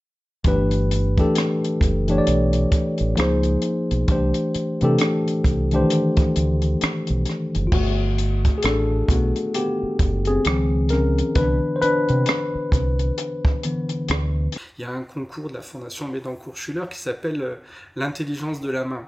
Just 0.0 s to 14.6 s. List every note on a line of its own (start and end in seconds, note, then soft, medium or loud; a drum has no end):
0.44 1.20 G1 medium
0.44 1.13 E3 medium
0.44 1.13 A3 medium
0.44 1.13 D4 medium
0.44 1.14 G4 medium
0.44 1.14 B4 medium
0.44 kick medium
0.44 closed hi-hat medium
0.71 closed hi-hat soft
0.91 closed hi-hat medium
1.17 2.02 E3 medium
1.17 2.02 A3 medium
1.17 2.03 D4 medium
1.17 2.03 G4 medium
1.17 2.04 A4 medium
1.17 kick medium
1.17 closed hi-hat soft
1.35 cross-stick medium
1.35 closed hi-hat medium
1.64 closed hi-hat soft
1.81 2.19 F#1 medium
1.81 kick medium
1.81 closed hi-hat medium
2.08 3.17 E3 medium
2.08 3.18 A3 medium
2.08 3.18 D4 medium
2.08 3.18 G4 medium
2.08 2.15 C#5 medium
2.08 closed hi-hat soft
2.18 3.22 D5 medium
2.27 2.65 B1 medium
2.27 closed hi-hat medium
2.53 closed hi-hat soft
2.72 kick medium
2.72 closed hi-hat medium
2.98 3.15 A1 medium
2.98 closed hi-hat soft
3.17 3.56 C#2 medium
3.17 4.04 F3 medium
3.17 4.04 A#3 medium
3.17 4.05 D#4 medium
3.17 4.05 G#4 medium
3.17 4.05 C5 medium
3.17 cross-stick medium
3.17 closed hi-hat medium
3.43 closed hi-hat soft
3.62 closed hi-hat medium
3.91 4.06 B1 medium
3.91 closed hi-hat soft
4.08 4.31 C2 medium
4.08 4.76 E3 medium
4.08 4.77 A3 medium
4.08 4.77 D4 medium
4.08 4.77 G4 medium
4.08 4.78 C5 medium
4.08 kick medium
4.08 closed hi-hat medium
4.34 closed hi-hat soft
4.55 muted fingered electric bass stroke soft
4.55 closed hi-hat medium
4.81 4.97 C3 medium
4.81 5.66 E3 medium
4.81 5.66 A3 medium
4.81 5.66 D4 medium
4.81 5.67 G4 medium
4.81 5.67 A4 medium
4.81 closed hi-hat soft
4.99 cross-stick medium
4.99 closed hi-hat medium
5.28 closed hi-hat soft
5.44 5.83 C2 medium
5.44 kick medium
5.44 closed hi-hat medium
5.71 5.77 D#3 medium
5.71 7.41 A3 medium
5.71 7.42 D4 medium
5.71 7.42 G4 medium
5.71 closed hi-hat soft
5.76 7.44 E3 medium
5.76 7.43 C5 medium
5.90 closed hi-hat medium
6.17 muted fingered electric bass stroke soft
6.17 kick medium
6.17 closed hi-hat soft
6.36 6.74 D2 medium
6.36 closed hi-hat medium
6.62 closed hi-hat soft
6.81 muted fingered electric bass stroke soft
6.81 cross-stick medium
6.81 closed hi-hat medium
7.07 7.24 B1 medium
7.07 closed hi-hat soft
7.26 cross-stick soft
7.26 closed hi-hat medium
7.55 7.70 F#1 medium
7.55 closed hi-hat soft
7.67 7.72 F4 soft
7.72 8.48 G1 medium
7.72 8.55 A3 medium
7.72 8.54 F#4 medium
7.72 kick medium
7.72 crash medium
8.18 closed hi-hat medium
8.45 kick medium
8.45 closed hi-hat soft
8.58 8.63 G#4 medium
8.63 9.01 A1 medium
8.63 9.51 D4 medium
8.63 9.50 A4 medium
8.63 cross-stick medium
8.63 closed hi-hat medium
9.08 9.32 B1 medium
9.08 10.42 A3 soft
9.08 9.56 B3 medium
9.08 10.41 F#4 soft
9.08 kick medium
9.08 closed hi-hat medium
9.36 closed hi-hat soft
9.54 10.24 B3 medium
9.54 10.29 G4 medium
9.54 closed hi-hat medium
9.83 muted fingered electric bass stroke soft
9.99 10.37 F#1 medium
9.99 kick medium
9.99 closed hi-hat medium
10.25 10.87 G#4 medium
10.25 closed hi-hat soft
10.30 10.46 C4 medium
10.45 11.21 C#2 medium
10.45 11.32 D#3 soft
10.45 11.33 F3 soft
10.45 11.33 C4 medium
10.45 cross-stick medium
10.45 closed hi-hat medium
10.89 11.34 C#4 medium
10.89 11.37 A#4 medium
10.89 cross-stick soft
10.89 closed hi-hat medium
11.18 closed hi-hat soft
11.35 11.59 C2 loud
11.35 13.63 D3 soft
11.35 13.64 E3 soft
11.35 13.64 B3 soft
11.35 11.74 D4 medium
11.35 11.77 B4 medium
11.35 kick loud
11.35 closed hi-hat medium
11.76 11.81 C5 medium
11.82 13.60 D4 medium
11.82 13.59 B4 medium
11.82 muted fingered electric bass stroke soft
11.82 closed hi-hat medium
12.09 12.24 C3 medium
12.09 closed hi-hat soft
12.26 cross-stick medium
12.26 closed hi-hat medium
12.55 muted fingered electric bass stroke soft
12.72 13.10 C2 medium
12.72 kick medium
12.72 closed hi-hat medium
12.99 closed hi-hat soft
13.18 closed hi-hat medium
13.45 kick medium
13.63 14.05 D3 soft
13.63 14.05 E3 soft
13.63 14.05 B3 soft
13.63 closed hi-hat medium
13.89 closed hi-hat soft
14.08 14.47 D2 medium
14.08 cross-stick loud
14.08 closed hi-hat medium
14.52 closed hi-hat medium